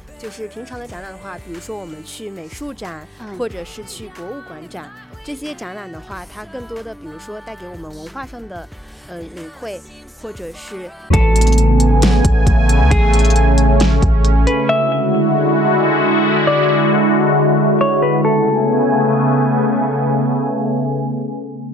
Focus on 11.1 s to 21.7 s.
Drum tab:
HH |x---xxxxx---x---x---x---x---x---|x---xxxxx---x---x---x---x---x---|--------------------------------|--------------------------------|
SD |----------------o---------------|----------------o---------------|--------------------------------|--------------------------------|
BD |o-------------------o---o-------|o-------------------o-----------|--------------------------------|--------------------------------|

HH |--------------------------------|--------------------------------|
SD |--------------------------------|--------------------------------|
BD |--------------------------------|--------------------------------|